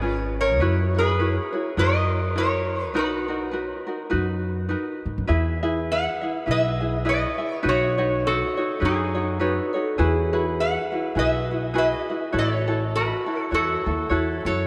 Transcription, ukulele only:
0.02 C#4 F4 G#4 B4
0.60 E4 F#4 B4 C#5
0.95 E4 F#4 C#5
1.19 E4 F#4 B4 C#5
1.53 E4 F#4 C#5
1.77 E4 F#4 A#4 C#5
2.36 E4 F#4 A#4 C#5
2.94 D#4 F#4 A#4 B4
3.28 D#4 F#4 A#4
3.51 D#4 F#4 A#4 B4
3.87 D#4 F#4 A#4
4.10 D#4 F#4 B4
4.69 D#4 F#4 A#4 B4
5.27 E4 G#4 B4 E5
5.63 E4 G#4 B4 E5
6.21 E4 G#4 E5
6.46 E4 G#4 B4 E5
6.80 E4 G#4 E5
7.05 E4 G#4 B4 E5
7.38 E4 G#4 E5
7.63 D#4 F#4 B4 C#5
7.98 D#4 F#4 B4 C#5
8.57 D#4 F#4 C#5
8.80 D#4 F#4 B4 C#5
9.15 D#4 F#4 C#5
9.39 D#4 F#4 B4 C#5
9.74 D#4 F#4 C#5
9.98 E4 F#4 G#4 B4
10.33 E4 F#4 G#4 B4
10.92 E4 F#4 B4
11.15 E4 F#4 G#4 B4
11.51 E4 F#4 B4
11.74 E4 F#4 G#4 B4
12.10 E4 F#4 B4
12.32 E4 F#4 A4 C#5
12.68 E4 F#4 A4 C#5
13.26 E4 F#4 A4
13.51 E4 F#4 A4 C#5
13.86 E4 F#4 A4
14.09 E4 F#4 A4 C#5
14.45 E4 F#4 A4

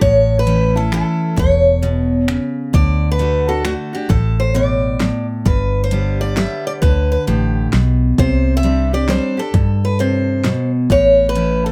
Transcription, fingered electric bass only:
0.01 A1
1.37 E1
2.74 D2
4.10 A1
5.46 G1
6.83 D2
7.28 A1
7.74 B1
8.18 C2
9.54 G2
10.90 A1

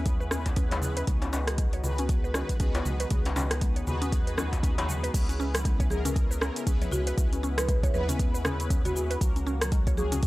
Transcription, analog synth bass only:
Already playing: D#2
1.08 C#2
2.60 C#2
2.85 C#2
3.11 C#2
3.87 D#2
5.14 C#2
6.67 C#2
6.92 C#2
7.18 C#2
7.94 D#2
9.21 C#2

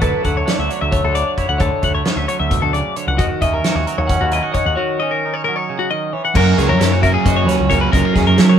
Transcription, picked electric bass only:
0.02 D2
0.25 D2
0.59 D2
0.82 D2
1.04 D2
1.49 D2
1.60 D2
1.83 D2
2.16 D2
2.40 D2
2.63 D2
3.07 C#2
3.19 D#2
3.41 D#2
3.75 D#2
3.98 D#2
4.21 D#2
4.65 D#2
6.36 F#2
6.58 C#2
6.69 F#2
6.80 F#2
7.26 F#2
7.47 D#2
7.60 C#2
7.93 C#2
8.16 D#2
8.27 F#2
8.39 F#3

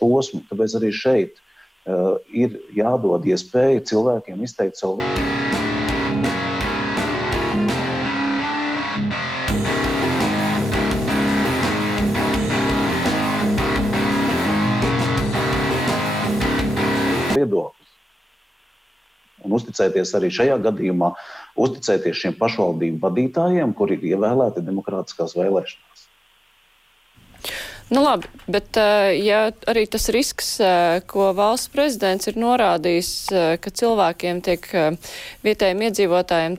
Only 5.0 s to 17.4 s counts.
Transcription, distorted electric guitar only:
Already playing: F#2 C#3 F#3
5.15 C#2 G#2 C#3
5.53 D2 A2 D3
5.88 C#2 G#2 C#3
6.06 C#2 G#2
6.24 F#2 C#3 F#3
6.60 C#2 G#2 C#3
6.97 D2 A2 D3
7.33 C#2 G#2 C#3
7.51 C#2 G#2
7.68 F2 C3 F3
8.03 C#2 G#2 C#3
8.39 D2 A2 D3
8.75 C#2 G#2 C#3
8.93 C#2 G#2
9.11 F2 C3 F3
9.48 C#2 G#2
9.65 C#2 G#2 C#3
10.01 F2 C3 F3
10.18 G#2 D#3 G#3
10.54 C#2 G#2
10.72 C#2 G#2 C#3
10.91 C#2 G#2
11.08 C#2 G#2 C#3
11.43 F2 C3 F3
11.61 G#2 D#3 G#3
11.98 C#2 G#2
12.14 C#2 G#2 C#3
12.33 C#2 G#2
12.50 C#2 G#2 C#3
12.86 F2 C3 F3
13.04 G#2 D#3 G#3
13.40 C#2 G#2
13.58 C#2 G#2 C#3
13.76 C#2 G#2
13.93 C#2 G#2 C#3
14.29 F2 C3 F3
14.46 G#2 D#3 G#3
14.81 F#2 C#3 F#3
15.16 C#2 G#2
15.34 C#2 G#2 C#3
15.69 F2 C3 F3
15.87 G#2 D#3 G#3
16.23 C#2 G#2
16.41 C#2 G#2 C#3
16.59 C#2 G#2
16.77 C#2 G#2 C#3
17.11 F2 C3 F3
17.30 G#2 D#3 G#3

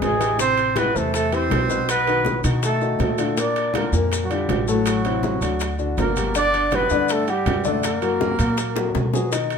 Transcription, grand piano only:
Already playing: G#3 G#4 B4
0.20 E3 E4 G4
0.38 C3 C4 C5
0.75 E3 E4 G4
0.94 C3 C4 C5
1.32 E3 E4 G4
1.70 B2 B3 B4
2.07 D#3 D#4 F#4
2.44 D#3 D#4 F#4
2.81 D#3 D#4 F#4
3.18 D3 D4 F4
3.37 A#2 A#3 A#4
3.74 D3 D4 F4
3.93 A#2 A#3 A#4
4.30 D3 D4 F4
4.68 A2 A3 A4
5.05 C3 C4 E4
5.42 D3 D4 F#4
5.79 D3 D4 F#4
6.16 F#3 F#4 G4
6.35 D3 D4 D5
6.72 F#3 F#4 G4
6.91 D3 D4 D5
7.27 G3 G4 F#5
7.65 D3 D4 D5
8.02 F#3 F#4 A#4
8.39 F#3 F#4 A#4
8.77 F#3 F#4 A#4
9.14 F#3 F#4 G#4
9.32 D#3 D#4 D#5

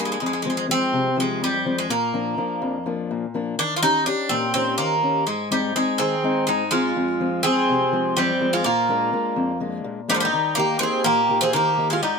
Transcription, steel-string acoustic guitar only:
Already playing: G2 G3 A#3 D4
0.22 F2
0.45 F3 G#3 C4
0.69 F3 G#3 C4
0.93 C3
1.17 F3 G#3 C4
1.41 F2
1.65 F3 G#3 C4
1.90 A#2
2.13 F3 A#3 D4
2.37 F3 A#3 D4
2.62 F2
2.86 F3 A#3 D4
3.11 A#2
3.34 F3 A#3 D4
3.59 D#3
3.83 C#4 D#4 G4
4.07 C#4 D#4 G4
4.31 A#2
4.54 C#4 D#4 G4
4.79 D#3
5.03 C#4 D#4 G4
5.28 G#2
5.51 G#3 C4 D#4
5.75 G#3 C4 D#4
6.00 D#3
6.23 G#3 C4 D#4
6.48 G#2
6.72 G#3 C4 D#4
6.96 F2
7.20 F3 G#3 C4
7.45 F3 G#3 C4
7.69 C3
7.92 F3 G#3 C4
8.17 F2
8.40 F3 G#3 C4
8.66 A#2
8.89 G#3 A#3 D4
9.13 G#3 A#3 D4
9.36 F2
9.60 G#3 A#3 D4
9.84 A#2
10.08 G#3 A#3 D4
10.33 D#3
10.57 A#3 D#4 G4
10.80 A#3 D#4 G4
11.05 A#2
11.29 A#3 D#4 G4
11.54 D#3
11.77 A#3 D#4 G4
12.02 G#2

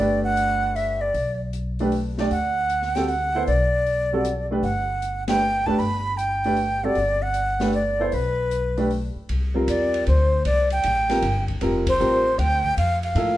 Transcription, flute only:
Already playing: D5
0.24 F#5
0.76 E5
1.01 D5
2.31 F#5
2.96 G5
3.09 F#5
3.47 D5
4.63 F#5
5.28 G5
5.66 A5
5.79 B5
6.17 G5
6.84 D5
7.22 F#5
7.74 D5
8.14 B4
9.69 D5
10.08 C5
10.46 D5
10.72 G5
11.89 C5
12.39 G5
12.78 F5
13.03 F5

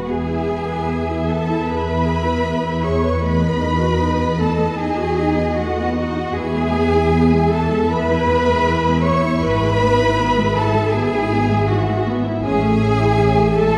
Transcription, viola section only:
0.08 B3
0.28 E4
0.48 G#4
0.68 B4
0.88 G#4
1.10 E4
1.28 B3
1.48 E4
1.67 G#4
1.86 B4
2.06 G#4
2.24 E4
2.43 B3
2.62 E4
2.81 G#4
3.02 B4
3.23 A3
3.41 B3
3.61 D#4
3.79 F#4
3.98 D#4
4.18 B3
4.39 A3
4.60 B3
4.79 D#4
4.97 F#4
5.18 D#4
5.37 B3
5.58 A3
5.78 B3
5.97 D#4
6.17 F#4
6.37 E3 B3
6.56 G#3
6.74 B3
6.94 E4
7.13 B3
7.32 G#3
7.50 E3
7.70 G#3
7.91 B3
8.09 E4
8.29 B3
8.49 G#3
8.68 E3
8.86 G#3
9.05 B3
9.24 E4
9.45 E3
9.64 G#3
9.84 B3
10.01 E4
10.19 B3
10.38 G#3
10.57 E3
10.76 G#3
10.94 B3
11.14 E4
11.33 B3
11.51 G#3
11.70 E3
11.89 G#3
12.07 B3
12.25 E4
12.44 G#3 C#4
12.64 A3
12.82 C#4
13.00 E4
13.17 C#4
13.36 A3
13.58 G#3

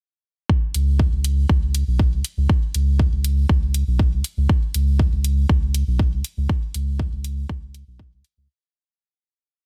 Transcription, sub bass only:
0.74 C#2
1.12 C#2
1.49 C#2
1.87 B1
2.12 C#2
2.37 C#2
2.75 C#2
3.12 C#2
3.49 C#2
3.87 B1
4.12 C#2
4.37 C#2
4.74 C#2
5.12 C#2
5.49 C#2
5.87 B1
6.12 C#2
6.37 C#2
6.75 C#2
7.12 C#2
7.49 C#2
7.87 B1
8.12 C#2
8.37 C#2

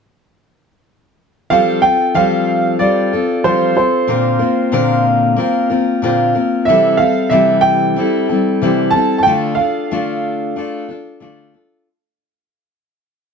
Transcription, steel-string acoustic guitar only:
1.50 F3 G3 C4 F4 A4
1.82 C4 F4 A4
2.14 F3 G3 C4 F4 A4
2.79 G3 C4 F4 A4
3.13 C4 F4 A4
3.44 F3 G3 C4 F4 A4
3.76 C4 F4 A4
4.07 A#2 D3 A#3 C4 F4 A#4
4.39 A#3 C4 F4 A#4
4.72 A#2 D3 A#3 C4 F4 A#4
5.36 A#3 C4 F4 A#4
5.70 A#3 C4 F4 A#4
6.02 A#2 D3 A#3 C4 F4 A#4
6.35 A#3 C4 F4 A#4
6.68 C3 E3 G3 C4 E4 A4
7.00 G3 C4 A4
7.31 C3 E3 G3 C4 E4 A4
7.96 G3 C4 E4 A4
8.29 G3 C4 E4 A4
8.62 C3 E3 G3 C4 E4 A4
8.94 G3 C4 E4 A4
9.26 D3 A3 D4 F4 A4
9.59 D4 F4 A4
9.91 D3 A3 D4 F4 A4
10.56 A3 D4 F4 A4
10.88 D4 F4 A4
11.20 D3 A3 D4 F4 A4
11.54 D4 F4 A4

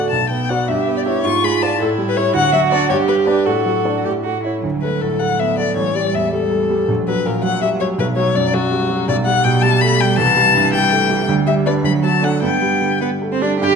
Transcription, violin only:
0.10 A5
0.30 G5
0.49 F#5
0.68 E5
0.97 D5
1.05 C#5
1.24 C#6
1.44 B5
1.62 A5
1.81 A4
2.09 B4
2.17 C#5
2.36 F#5
2.53 E5
2.71 D5
2.89 C#5
3.08 B4
3.26 B4
3.45 A4
4.82 B4
5.01 A4
5.20 F#5
5.39 E5
5.58 D5
5.76 C#5
5.95 D5
6.15 E5
6.33 A4
7.08 B4
7.26 A#4
7.44 F#5
7.62 E5
7.80 C#5
7.99 B4
8.16 C#5
8.35 D5
8.54 F#4
9.09 D5
9.25 F#5
9.44 G5
9.62 A5
9.81 B5
10.00 G5
10.18 A5
10.73 G5
11.47 E5
11.66 D5
11.85 B5
12.04 A5
12.24 F#5
12.43 G5
13.01 B4
13.32 C5
13.43 D5
13.62 G5

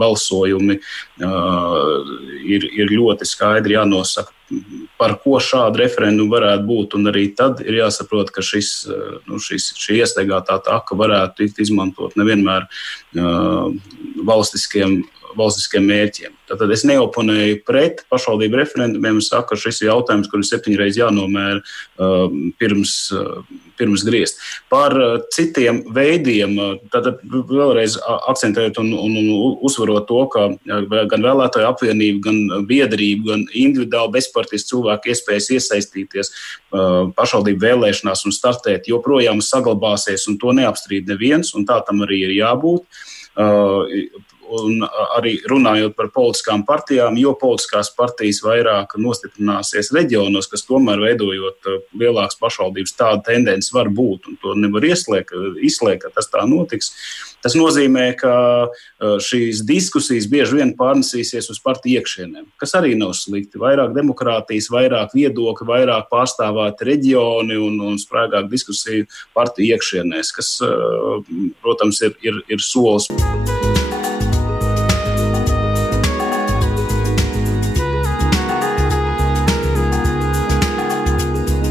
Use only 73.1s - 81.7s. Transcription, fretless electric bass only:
73.18 G#1
73.63 G#1
74.20 G#1
74.61 G#1
75.06 G#1
75.47 G#1
75.92 G#1
76.49 G#1
76.90 G#1
77.35 G#1
77.76 C#2
78.21 C#2
78.78 C#2
79.19 C#2
79.64 C#2
80.05 C#2
80.49 C#2
81.06 C#2
81.48 C#2

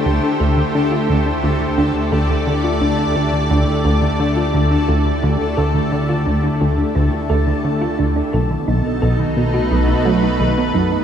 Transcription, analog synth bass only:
0.06 D2
0.40 D2
0.75 D3
1.09 D2
1.43 D2
1.78 D2
2.12 D2
2.47 D3
2.81 D2
3.16 D2
3.50 D2
3.85 D2
4.20 D3
4.54 D2
4.89 D2
5.23 D2
5.57 D2
5.92 D3
6.26 D2
6.61 D2
6.95 D2
7.30 D2
7.64 D3
7.99 D2
8.33 B1
8.68 B1
9.02 B1
9.37 B2
9.71 B1
10.05 F#3
10.40 B1
10.75 F#2

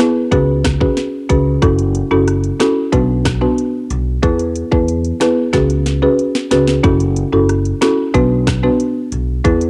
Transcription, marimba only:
0.00 B3 E4 G#4 B4
0.31 C#4 F#4 G#4 B4
0.80 C#4 F#4 G#4 B4
1.29 C#4 F#4 G#4 B4
1.62 C#4 E4 F#4 A4
2.11 C#4 E4 F#4 A4
2.60 C#4 E4 F#4 A4
2.92 B3 D4 F#4 B4
3.41 B3 D4 F#4 B4
4.23 B3 E4 G#4 B4
4.72 B3 E4 G#4 B4
5.21 B3 E4 G#4 B4
5.53 C#4 F#4 G#4 B4
6.02 C#4 F#4 G#4 B4
6.51 C#4 F#4 G#4 B4
6.84 C#4 E4 F#4 A4
7.33 C#4 E4 F#4 A4
7.81 C#4 E4 F#4 A4
8.14 B3 D4 F#4 B4
8.63 B3 D4 F#4 B4
9.44 B3 E4 G#4 B4

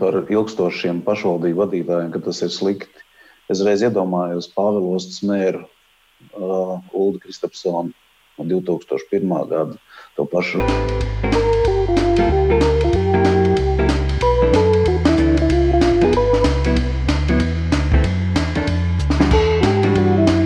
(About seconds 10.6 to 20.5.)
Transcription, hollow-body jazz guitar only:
10.60 A3 C4 G4 B4
11.23 G#3 C4 F#4 A#4
12.18 G3 A#3 F4 A4
12.50 G3 A#3 F4 A4
13.14 F#3 A#3 E4 G4
13.79 F#3 A#3 E4 G4
14.42 E3 A3 D4
15.18 E3 A3 D4
16.01 F3 B3 D#4
16.66 F#3 B3 E4
17.29 F#3 B3 E4
17.94 E3 A3 C4
18.56 D#3 A3 D4
19.19 E3 G3 D4 F#4
19.84 E3 G3 D4 F#4

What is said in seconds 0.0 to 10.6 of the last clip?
par ilgstošiem pašvaldību vadītājiem, ka tas ir slikti. Es reiz iedomājos Pāvilostas mēru uh, Ulu Kristapsonu no 2001. gada, to pašu